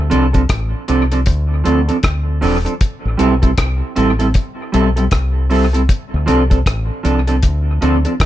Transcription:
Already playing: D2
0.10 C2 F3 C4 D4 A4, closed hi-hat
0.33 F3 C4 D4 A4, kick, closed hi-hat
0.49 A1, kick, cross-stick, closed hi-hat
0.88 C2 F3 C4 D4 A4, closed hi-hat
1.12 F3 C4 D4 A4, closed hi-hat
1.26 D2, kick, closed hi-hat
1.64 D2 F3 C4 D4 A4, closed hi-hat
1.88 F3 C4 D4 A4, closed hi-hat
2.03 D2, kick, cross-stick, closed hi-hat
2.41 E1 F3 C4 D4 A4, open hi-hat
2.65 F3 C4 D4 A4, closed hi-hat
2.81 kick, closed hi-hat
3.05 A1
3.17 B1 G3 C4 E4 A4, closed hi-hat
3.42 G3 C4 E4 A4, kick, closed hi-hat
3.58 C2, kick, cross-stick, closed hi-hat
3.96 A1 G3 C4 E4 A4, closed hi-hat
4.19 G3 C4 E4 A4, closed hi-hat
4.34 kick, closed hi-hat
4.72 B1 G3 C4 E4 A4, closed hi-hat
4.96 G3 C4 E4 A4, closed hi-hat
5.11 C2, kick, cross-stick, closed hi-hat
5.50 G3 C4 E4 A4, open hi-hat
5.73 G3 C4 E4 A4, closed hi-hat
5.89 kick, closed hi-hat
6.14 D2
6.26 C2 F3 C4 D4 A4, closed hi-hat
6.50 F3 C4 D4 A4, kick, closed hi-hat
6.66 A1, kick, cross-stick, closed hi-hat
7.03 C2 F3 C4 D4 A4, closed hi-hat
7.27 F3 C4 D4 A4, closed hi-hat
7.43 D2, kick, closed hi-hat
7.81 D2 F3 C4 D4 A4, closed hi-hat
8.05 F3 C4 D4 A4, closed hi-hat
8.20 D2, kick, cross-stick, closed hi-hat

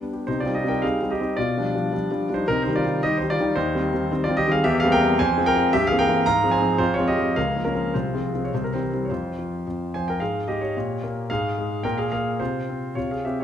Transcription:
Already playing: G3 B3
0.00 D4
0.13 G4
0.27 C3 D#4 C5
0.40 F4 D5
0.46 G3 C4 D#4
0.54 G4 D#5
0.64 G3 C4 D#4
0.68 A#4 G5
0.82 G3 C4 D#4 G#4 F5
1.02 G3 C4 D#4
1.10 G4 D#5
1.20 G3 C4 D#4
1.37 B2 F4 D5
1.57 F3 G3 D4
1.75 F3 G3 D4
1.93 F3 G3 D4
2.11 F3 G3 D4
2.29 F3 G3 D4
2.34 D#4 C5
2.48 C3 D#4 A#4
2.63 D#4 C5
2.68 D#3 G3 D#4
2.76 F4 D5
2.85 D#3 G3 D#4
3.03 D#3 G3 D#4 G4 D#5
3.17 D#4 C5
3.22 D#3 G3 D#4
3.30 F4 D5
3.40 D#3 G3 D#4
3.56 D#2 D#4 C5
3.75 D#3 G3 C4
3.93 D#3 G3 C4
4.11 D#3 G3 C4
4.24 F4 D5
4.29 D#3 G3 C4
4.37 G4 D#5
4.47 D#3 G3 C4
4.51 G#4 F5
4.64 E2 G4 E5
4.80 G#4 F5
4.84 G3 A#3 C4
4.92 A#4 G5
5.02 G3 A#3 C4
5.19 F2 C5 G#5
5.38 F3 G#3 C4
5.46 A#4 G5
5.56 F3 G#3 C4
5.73 G2 G4 E5
5.87 G#4 F5
5.91 E3 A#3 C4
5.99 A#4 G5
6.08 E3 A#3 C4
6.26 G#2 F5 A#5
6.44 F3 G#3 C4
6.51 C5 G#5
6.61 F3 G#3 C4
6.78 F2 F4 C5
6.94 F4 C#5
6.99 F3 G#3 C4
7.08 G4 D#5
7.18 F3 G#3 C4
7.36 C#2 A#4 F5
7.56 F3 A#3
7.65 C#4 A#4
7.75 F3 A#3
7.94 C2 F4 C5
8.14 F3 G#3 C4
8.34 F3 G#3 C4
8.44 C#5
8.54 C2 C5
8.64 A#4
8.74 E3 G3 C4 C5
8.93 E3 G3 C4
9.05 C#5
9.10 F2 F4 C5
9.39 F3
9.67 F2
9.94 F3 C5 G#5
10.08 A#4 G5
10.20 G#2 G#4 F5
10.48 G#3 G4 D#5
10.61 G4 C#5
10.77 A#2
11.03 A#3
11.30 G#2 G#4 F5
11.58 G#3
11.83 A#2 A#4 G5
11.98 G#4 F5
12.12 A#3 G#4 F5
12.40 C3 F4 C5
12.69 C4
12.95 C3 F4 C#5
13.11 G#4 F5
13.25 C4 G4 E5
13.40 C#5

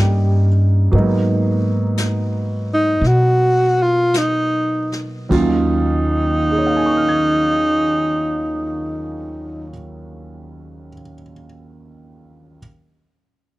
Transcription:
Already playing: G2 G3 A#3 C#4 D#4 G4
0.92 G#2 F#3 A#3 B3, brush sweep
0.96 D#4
1.98 brush sweep, snare, hi-hat pedal
2.74 D#4
3.01 B2, brush sweep, snare
3.07 F#4
3.83 F4
4.14 D#4, brush sweep, snare, hi-hat pedal
4.92 snare
5.29 D#2 D#3 F#3 C#4 F4, kick, ride
5.35 D#4
6.51 G#4
6.58 C#5
6.67 F5
6.76 G#5
6.86 C#6
6.97 F6
7.09 G#6

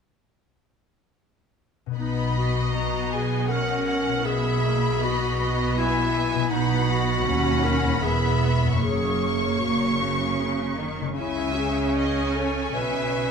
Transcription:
1.86 B2 B3
1.91 D#4 B4
1.96 B1 B2 B3 D#4 D#5 B5
2.37 F#4
2.73 B3 A#5
3.12 G#4 G#5
3.49 C#4 A#4 F#5
3.87 F#5
4.08 B2 B3
4.16 E4
4.21 B4
4.25 B1 B2 B3 G#4 E5 B5
4.62 A#3
5.01 B3 F#4 D#5
5.40 D#5
5.77 E4 E5 G#5
6.14 G#5
6.35 B2
6.40 B3
6.44 D#4
6.49 B1 B2 B3 D#4 B4 B5
6.53 F#5
6.90 F#4
7.25 D#2 C#4 B5
7.64 A#4
7.84 E2
7.89 B3
7.94 E4 B4
8.01 E1 E2 B3 G#4 E5
8.62 F#2
8.67 A#3
8.71 C#4
8.76 F#4 C#5
8.80 F#1 F#2 A#3 G#4 C#6
9.59 A#2 F#4
10.00 C#3
10.79 D#3
11.01 C#3
11.05 G#3
11.10 C#4
11.14 C#4 E4
11.18 C#2 C#3 E4 E5 G#5
11.57 G#4
11.97 D#5 G#5
12.36 A4 C#5
12.74 B1 B2 B4 E5

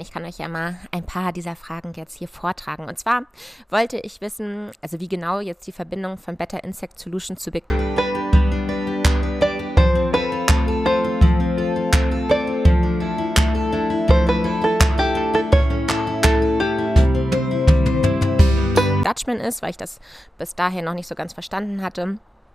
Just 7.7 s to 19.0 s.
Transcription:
Already playing: G3 B3 D4 G4 A4
7.79 B4
7.96 D4 B4
8.15 G4
8.33 G3 B3, kick
8.52 D4
8.69 D4 B4
8.87 G4
9.05 B3 D4, kick, clap
9.23 B4
9.41 D4 G4 D5
9.59 G4
9.77 F3 C5, kick
9.95 C4
10.13 F4 A4 B4
10.32 F4
10.49 A3 A4, kick, clap
10.68 A4
10.85 C4 F4 C5
11.04 F4
11.21 F3 C4, kick
11.40 C4
11.58 F4 A4
11.76 F4
11.93 A3 C4, kick, clap
12.11 A4
12.29 C4 A4 D5
12.47 F4
12.65 F3, kick
12.83 D4
13.00 E4 A4
13.18 E4
13.36 A3 A4, kick, clap
13.55 A4
13.72 D4 E4
13.90 E4
14.08 F3 A3 C5, kick
14.26 D4 B4
14.44 E4 A4
14.61 E4 A4
14.80 A3, kick, clap
14.98 G4 A4
15.15 D4 A4
15.33 E4 A4
15.52 A2 C#4 C#5, kick
15.70 C#4
15.88 E4 A4, clap
16.07 E4
16.24 A3 A4, kick, clap
16.42 A4
16.60 C#4 E4 G4
16.78 E4
16.96 C3 G3, kick, snare
17.15 C4
17.32 C4 C5, high tom
17.51 E4
17.67 G3, kick, mid tom
17.86 C5, mid tom
18.03 C4 E4, floor tom
18.21 E4, floor tom
18.39 G2 D3 G3 B3, kick, crash
18.57 B3
18.75 D4 G4 B4, tambourine
18.93 B3

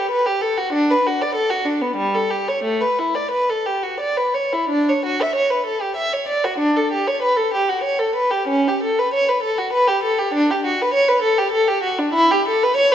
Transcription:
Already playing: G4
0.11 B4
0.26 G4
0.41 A4
0.57 F#4
0.73 D4
0.90 B4
1.07 F#4
1.22 D5
1.35 A4
1.50 F#4
1.65 D4
1.82 B3
1.96 G3
2.15 A4
2.30 G4
2.48 C#5
2.64 A3
2.81 B4
2.99 E4
3.15 D5
3.31 B4
3.50 A4
3.66 G4
3.83 F#4
4.00 D5
4.17 B4
4.34 C#5
4.53 E4
4.69 D4
4.89 C#5
5.06 F#4
5.22 E5
5.36 C#5
5.50 B4
5.66 A4
5.82 G4
5.96 E5
6.13 C#5
6.28 D5
6.44 F#4
6.59 D4
6.77 A4
6.92 G4
7.07 C#5
7.22 B4
7.37 A4
7.54 G4
7.69 F#4
7.84 C#5
7.99 A4
8.15 B4
8.31 G4
8.48 C#4
8.68 G4
8.83 A4
8.99 B4
9.14 C#5
9.29 B4
9.43 A4
9.58 F#4
9.73 B4
9.88 G4
10.03 A4
10.18 G4
10.34 D4
10.50 G4
10.65 F#4
10.82 B4
10.94 C#5
11.08 B4
11.22 A4
11.38 G4
11.51 A4
11.67 G4
11.83 F#4
11.99 D4
12.14 E4
12.31 G4
12.48 A4
12.63 B4
12.76 C#5

